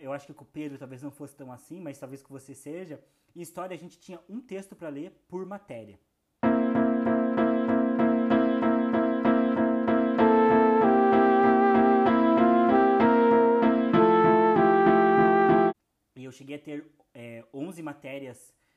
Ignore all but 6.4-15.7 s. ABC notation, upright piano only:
X:1
M:6/8
L:1/8
Q:3/8=64
K:Cmix
V:1 name="Upright piano"
[B,CE] [B,CE] [B,CE] [B,CE] [B,CE] [B,CE] | [B,CE] [B,CE] [B,CE] [B,CE] [B,CE] [B,CE] | [B,CE] [B,CE] [B,CE] [B,CE] [B,CE] [B,CE] | [B,CE] [B,CE] [B,CE] [B,CE] [B,CE] [B,CE] |
[F,A,E] [F,A,E] [F,A,E] [F,A,E] [F,A,E] [F,A,E] |]